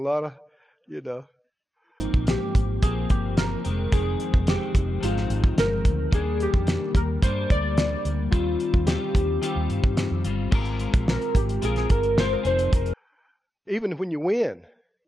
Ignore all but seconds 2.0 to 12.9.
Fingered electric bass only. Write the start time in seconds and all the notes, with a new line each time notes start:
2.14 A#1
2.55 G#1
2.83 A#1
3.10 G1
3.66 F1
3.92 F1
4.34 F1
4.74 F1
5.03 G#1
5.30 G#1
5.57 G1
5.85 D2
6.13 D#2
6.54 F2
6.95 D#2
7.23 G2
7.51 D2
8.05 D2
8.33 D#2
8.74 D#2
9.15 D#2
9.56 D#2
9.70 G2
9.83 G2
10.11 F2
10.25 G1
10.52 G#1
10.94 A#1
11.35 G#1
11.63 A#1
11.90 G1
12.45 F1
12.73 F1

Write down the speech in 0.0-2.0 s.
a lot of, you know,